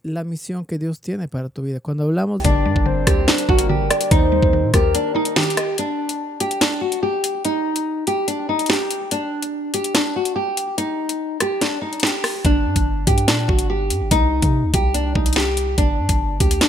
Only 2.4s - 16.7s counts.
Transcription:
2.40 5.74 G4 medium
2.44 2.67 G1 loud
2.44 2.84 D3 medium
2.44 4.10 G3 medium
2.44 3.03 D4 loud
2.44 5.75 A#4 medium
2.44 2.84 D5 loud
2.44 4.10 D5 medium
2.44 kick loud
2.44 closed hi-hat medium
2.65 2.75 G2 loud
2.65 3.70 G3 medium
2.76 3.06 G1 loud
2.76 kick medium
2.86 3.68 D3 medium
2.86 3.45 C5 medium
3.07 3.27 D2 loud
3.07 3.26 G4 medium
3.07 kick loud
3.07 cross-stick medium
3.07 closed hi-hat medium
3.28 3.47 D4 medium
3.28 snare loud
3.28 closed hi-hat soft
3.38 closed hi-hat medium
3.49 3.71 G1 loud
3.49 4.11 D4 medium
3.49 3.68 F#4 medium
3.49 3.88 A#4 medium
3.49 kick loud
3.59 closed hi-hat medium
3.69 3.82 A#1 loud
3.69 4.11 D3 medium
3.69 4.09 G4 medium
3.80 3.90 G1 loud
3.90 4.10 D5 medium
3.90 4.11 D5 medium
3.90 cross-stick loud
3.90 closed hi-hat medium
4.01 closed hi-hat medium
4.11 4.41 D#2 loud
4.11 4.52 D#3 medium
4.11 5.76 D#3 medium
4.11 4.70 D#4 loud
4.11 5.76 D#4 medium
4.11 4.70 C5 loud
4.11 kick loud
4.11 closed hi-hat medium
4.32 5.36 G3 medium
4.43 4.65 D#2 loud
4.43 kick medium
4.53 5.35 D#3 medium
4.63 4.73 A#2 loud
4.74 4.95 D#2 loud
4.74 4.93 G4 medium
4.74 5.33 A#4 medium
4.74 kick loud
4.74 cross-stick medium
4.74 closed hi-hat medium
4.95 5.14 D4 medium
4.95 closed hi-hat medium
5.15 5.34 D#4 medium
5.15 5.78 D#4 medium
5.25 closed hi-hat medium
5.36 5.78 D#3 medium
5.36 5.75 G4 loud
5.36 snare loud
5.36 closed hi-hat soft
5.43 closed hi-hat medium
5.50 closed hi-hat medium
5.57 5.78 D#5 loud
5.57 cross-stick loud
5.57 closed hi-hat medium
5.78 6.37 D4 loud
5.78 closed hi-hat medium
6.09 closed hi-hat medium
6.40 6.59 G4 medium
6.40 closed hi-hat medium
6.51 closed hi-hat medium
6.61 6.80 D4 medium
6.61 snare loud
6.61 closed hi-hat medium
6.81 7.00 F#4 medium
6.92 closed hi-hat medium
7.03 7.42 G4 medium
7.24 closed hi-hat medium
7.45 8.04 D#4 loud
7.45 closed hi-hat medium
7.76 closed hi-hat medium
8.07 8.26 G4 medium
8.07 closed hi-hat medium
8.28 8.47 D4 medium
8.28 closed hi-hat medium
8.49 8.68 D#4 medium
8.59 closed hi-hat medium
8.66 9.09 G4 loud
8.66 snare loud
8.66 closed hi-hat medium
8.73 closed hi-hat medium
8.91 closed hi-hat medium
9.11 9.70 D4 loud
9.11 closed hi-hat medium
9.42 closed hi-hat medium
9.74 9.93 G4 medium
9.74 closed hi-hat medium
9.84 closed hi-hat medium
9.95 10.13 D4 medium
9.95 snare loud
9.95 closed hi-hat medium
10.16 10.34 F#4 medium
10.25 closed hi-hat medium
10.36 10.75 G4 medium
10.57 closed hi-hat medium
10.78 11.37 D#4 loud
10.78 closed hi-hat medium
11.09 closed hi-hat medium
11.40 11.60 G4 medium
11.40 cross-stick medium
11.40 closed hi-hat medium
11.61 11.80 D4 medium
11.61 snare medium
11.61 closed hi-hat medium
11.81 12.01 D#4 medium
11.93 closed hi-hat soft
12.00 12.42 G4 medium
12.00 snare loud
12.00 closed hi-hat medium
12.07 closed hi-hat medium
12.24 cross-stick loud
12.24 open hi-hat medium
12.45 12.67 G1 loud
12.45 13.04 D4 loud
12.45 kick loud
12.45 closed hi-hat medium
12.66 12.75 G2 loud
12.76 13.06 G1 loud
12.76 kick medium
12.76 closed hi-hat medium
13.07 13.29 G2 loud
13.07 13.26 G4 medium
13.07 kick loud
13.07 closed hi-hat medium
13.18 closed hi-hat medium
13.28 13.48 A#2 loud
13.28 13.47 D4 medium
13.28 snare loud
13.28 closed hi-hat medium
13.48 13.92 G1 loud
13.48 13.67 F#4 medium
13.48 kick loud
13.59 closed hi-hat medium
13.70 14.09 G4 medium
13.90 14.02 G2 loud
13.90 closed hi-hat medium
14.01 14.11 G1 loud
14.11 14.41 C2 loud
14.11 14.70 D#4 loud
14.11 kick loud
14.11 closed hi-hat medium
14.42 14.65 C3 loud
14.42 kick medium
14.42 closed hi-hat medium
14.63 14.73 D2 loud
14.74 15.14 C2 loud
14.74 14.93 G4 medium
14.74 kick loud
14.74 closed hi-hat medium
14.94 15.13 D4 medium
14.94 closed hi-hat medium
15.15 15.75 C2 loud
15.15 15.34 D#4 medium
15.15 kick medium
15.26 closed hi-hat medium
15.33 15.75 G4 loud
15.33 snare loud
15.33 closed hi-hat medium
15.40 closed hi-hat medium
15.57 closed hi-hat medium
15.78 16.00 G1 loud
15.78 16.37 D4 loud
15.78 kick loud
15.78 closed hi-hat medium
15.99 16.09 G2 loud
16.09 16.39 G1 loud
16.09 kick medium
16.09 closed hi-hat medium
16.40 16.60 D2 loud
16.40 16.59 G4 medium
16.40 kick loud
16.40 closed hi-hat medium
16.51 closed hi-hat medium
16.61 16.68 D4 medium
16.61 snare loud
16.61 closed hi-hat medium

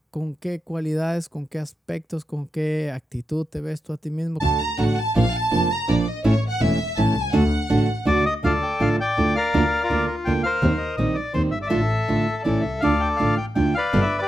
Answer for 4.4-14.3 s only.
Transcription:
4.40 4.59 D2 medium
4.40 4.59 D3 medium
4.40 4.59 A3 medium
4.40 4.59 D4 medium
4.40 4.60 F#4 medium
4.40 4.61 A5 loud
4.60 4.79 A#5 medium
4.78 4.95 A1 medium
4.78 4.95 D3 medium
4.78 4.96 A3 medium
4.78 4.96 D4 medium
4.78 4.96 F#4 medium
4.78 4.98 F#5 medium
4.98 5.16 A5 medium
5.15 5.31 A#1 medium
5.15 5.24 F3 medium
5.15 5.25 A#3 medium
5.15 5.25 D4 medium
5.15 5.25 F4 medium
5.15 5.33 F5 medium
5.35 5.71 A5 loud
5.51 5.67 F1 medium
5.51 5.68 F3 medium
5.51 5.68 A#3 medium
5.51 5.69 D4 medium
5.51 5.68 F4 medium
5.71 5.89 A#5 medium
5.88 6.04 A#1 medium
5.88 6.05 F3 medium
5.88 6.05 A#3 medium
5.88 6.05 D4 medium
5.88 6.05 F4 medium
5.88 6.07 D5 medium
6.07 6.25 D#5 medium
6.24 6.40 A1 medium
6.24 6.33 E3 medium
6.24 6.33 A3 medium
6.24 6.33 C#4 medium
6.24 6.33 E4 medium
6.24 6.42 C#5 medium
6.48 6.60 F#5 medium
6.60 6.76 E1 medium
6.60 6.77 E3 medium
6.60 6.78 A3 medium
6.60 6.77 C#4 medium
6.60 6.78 E4 medium
6.60 6.97 E5 medium
6.97 7.13 A1 medium
6.97 7.14 E3 medium
6.97 7.14 A3 medium
6.97 7.14 C#4 medium
6.97 7.14 E4 medium
6.97 7.21 A5 medium
7.16 7.34 C2 medium
7.21 7.33 G#5 medium
7.33 7.49 D2 medium
7.33 7.42 D3 medium
7.33 7.42 A3 medium
7.33 7.42 D4 loud
7.33 7.42 F#4 medium
7.33 8.22 F#5 medium
7.70 7.86 A1 medium
7.70 7.87 D3 medium
7.70 7.87 A3 medium
7.70 7.87 D4 medium
7.70 7.87 F#4 medium
8.05 8.23 D2 medium
8.05 8.23 D3 medium
8.05 8.24 A3 medium
8.05 8.24 D4 medium
8.05 8.24 F#4 medium
8.05 8.25 D5 loud
8.26 8.34 D#5 loud
8.43 8.60 D2 medium
8.43 8.53 D3 medium
8.43 8.53 A3 medium
8.43 8.53 D4 medium
8.43 8.53 F4 medium
8.43 8.96 A4 medium
8.43 8.96 D5 medium
8.43 8.53 F5 medium
8.63 8.82 G5 medium
8.80 8.96 A1 medium
8.80 8.97 D3 medium
8.80 8.97 A3 medium
8.80 8.98 D4 medium
8.80 8.98 F4 medium
8.80 8.89 F5 medium
9.00 9.36 D5 medium
9.00 9.34 G5 medium
9.17 9.33 D2 medium
9.17 9.34 D3 medium
9.17 9.35 A3 medium
9.17 9.35 D4 medium
9.17 9.35 F4 medium
9.36 9.82 A#4 medium
9.36 9.80 D5 medium
9.36 9.83 F5 medium
9.54 9.70 D2 medium
9.54 9.63 D3 medium
9.54 9.63 A#3 medium
9.54 9.63 D4 medium
9.54 9.63 F4 medium
9.81 10.33 F4 medium
9.81 10.06 A#4 medium
9.81 10.07 D5 medium
9.90 10.06 D2 medium
9.90 10.07 D3 medium
9.90 10.07 A#3 medium
9.90 10.07 D4 medium
9.90 10.07 F4 medium
10.07 10.16 A#4 medium
10.25 10.42 D2 soft
10.25 10.43 D3 medium
10.25 10.43 A#3 medium
10.25 10.44 D4 medium
10.25 10.44 F4 medium
10.25 10.42 G5 medium
10.43 10.96 A#4 medium
10.43 10.96 C5 medium
10.43 10.77 F5 medium
10.62 10.78 D#2 medium
10.62 10.71 D#3 medium
10.62 10.71 G3 medium
10.62 10.72 C4 medium
10.77 10.95 D#5 medium
10.96 11.14 A#1 medium
10.96 11.15 D#3 medium
10.96 11.15 G3 medium
10.96 11.16 C4 medium
10.96 11.16 D#5 medium
11.15 11.33 D5 medium
11.34 11.51 D#2 medium
11.34 11.51 D#3 medium
11.34 11.51 G3 medium
11.34 11.52 C4 medium
11.34 11.42 C5 medium
11.51 11.72 G1 soft
11.51 11.59 E5 medium
11.62 11.68 D5 medium
11.67 11.80 D3 medium
11.67 11.80 A3 medium
11.67 11.80 D4 medium
11.67 11.80 F4 medium
11.67 12.43 A4 medium
11.67 12.41 E5 medium
11.73 11.88 A1 medium
12.08 12.25 A1 medium
12.08 12.25 D3 medium
12.08 12.26 A3 medium
12.08 12.26 D4 medium
12.08 12.26 F4 medium
12.43 12.62 A1 medium
12.43 12.62 E3 medium
12.43 12.63 A3 medium
12.43 12.63 C#4 medium
12.43 12.63 E4 medium
12.43 12.81 A4 medium
12.43 12.62 D5 medium
12.61 12.82 E5 medium
12.66 12.84 C2 soft
12.80 12.99 D2 medium
12.80 12.92 D3 medium
12.80 12.92 A3 medium
12.80 12.92 D4 medium
12.80 12.92 F4 medium
12.80 13.35 A4 medium
12.80 13.35 D5 medium
12.80 13.01 F5 medium
13.00 13.09 G5 medium
13.16 13.37 D3 soft
13.16 13.37 A3 medium
13.16 13.37 D4 medium
13.16 13.37 F4 medium
13.16 13.37 F5 medium
13.22 13.37 A1 medium
13.37 13.46 G5 medium
13.55 13.73 D2 medium
13.55 13.73 D3 medium
13.55 13.73 A3 medium
13.55 13.73 D4 medium
13.55 13.73 F4 medium
13.55 13.75 G5 medium
13.75 14.20 B4 medium
13.75 14.17 D5 medium
13.75 14.00 F5 medium
13.93 14.09 G1 medium
13.93 14.02 B2 medium
13.93 14.02 D3 medium
13.93 14.02 G3 medium
13.93 14.02 B3 medium
13.93 14.02 G4 medium
14.02 14.19 E5 medium
14.19 14.27 G4 medium
14.19 14.27 B4 medium
14.19 14.27 D5 medium

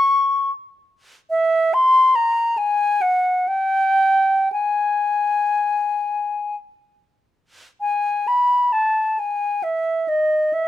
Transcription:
0.00 0.51 C#6 medium
1.30 1.75 E5 medium
1.74 2.17 C6 medium
2.15 2.59 A#5 medium
2.58 3.03 G#5 medium
3.02 3.49 F#5 medium
3.48 4.52 G5 medium
4.52 6.56 G#5 medium
7.81 8.29 G#5 medium
8.28 8.74 B5 medium
8.72 9.21 A5 soft
9.19 9.65 G#5 soft
9.63 10.10 E5 soft
10.08 10.55 D#5 soft
10.53 10.67 E5 medium

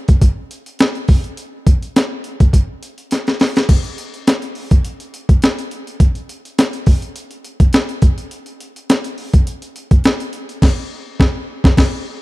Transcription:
0.08 kick medium
0.08 closed hi-hat soft
0.22 kick medium
0.22 closed hi-hat medium
0.51 closed hi-hat medium
0.66 closed hi-hat medium
0.79 snare loud
0.79 closed hi-hat medium
0.95 closed hi-hat soft
1.08 kick loud
1.08 open hi-hat medium
1.24 closed hi-hat soft
1.37 closed hi-hat medium
1.67 kick loud
1.67 closed hi-hat medium
1.82 closed hi-hat soft
1.96 snare loud
1.96 closed hi-hat medium
2.24 closed hi-hat medium
2.40 kick loud
2.40 closed hi-hat soft
2.53 kick medium
2.53 closed hi-hat medium
2.83 closed hi-hat medium
2.98 closed hi-hat medium
3.11 snare medium
3.11 closed hi-hat medium
3.27 snare medium
3.27 closed hi-hat soft
3.40 snare medium
3.40 open hi-hat medium
3.56 snare medium
3.56 closed hi-hat soft
3.69 kick loud
3.69 closed hi-hat medium
3.69 crash medium
3.84 closed hi-hat soft
3.98 closed hi-hat medium
4.14 closed hi-hat soft
4.27 snare loud
4.27 closed hi-hat loud
4.42 closed hi-hat medium
4.55 open hi-hat medium
4.71 kick medium
4.71 closed hi-hat soft
4.85 closed hi-hat medium
5.00 closed hi-hat medium
5.14 closed hi-hat medium
5.29 kick loud
5.29 closed hi-hat soft
5.42 snare loud
5.42 closed hi-hat medium
5.59 closed hi-hat medium
5.71 closed hi-hat medium
5.87 closed hi-hat medium
6.00 kick loud
6.00 closed hi-hat medium
6.15 closed hi-hat soft
6.29 closed hi-hat medium
6.45 closed hi-hat medium
6.58 snare loud
6.58 closed hi-hat medium
6.73 closed hi-hat medium
6.86 kick medium
6.86 open hi-hat medium
7.02 closed hi-hat soft
7.16 closed hi-hat medium
7.31 closed hi-hat medium
7.45 closed hi-hat medium
7.60 kick medium
7.60 closed hi-hat medium
7.73 snare loud
7.73 closed hi-hat medium
7.89 closed hi-hat medium
8.02 kick loud
8.02 closed hi-hat medium
8.18 closed hi-hat medium
8.31 closed hi-hat medium
8.46 closed hi-hat soft
8.60 closed hi-hat medium
8.76 closed hi-hat soft
8.90 snare loud
8.90 closed hi-hat loud
9.04 closed hi-hat medium
9.18 open hi-hat medium
9.33 kick loud
9.33 closed hi-hat medium
9.47 closed hi-hat medium
9.62 closed hi-hat medium
9.76 closed hi-hat medium
9.91 kick loud
9.91 closed hi-hat medium
10.04 snare loud
10.04 closed hi-hat medium
10.20 closed hi-hat medium
10.33 closed hi-hat medium
10.49 closed hi-hat soft
10.62 kick loud
10.62 snare loud
10.62 crash medium
11.20 kick loud
11.20 snare loud
11.64 kick loud
11.64 snare loud
11.77 kick loud
11.77 snare loud
11.77 crash medium

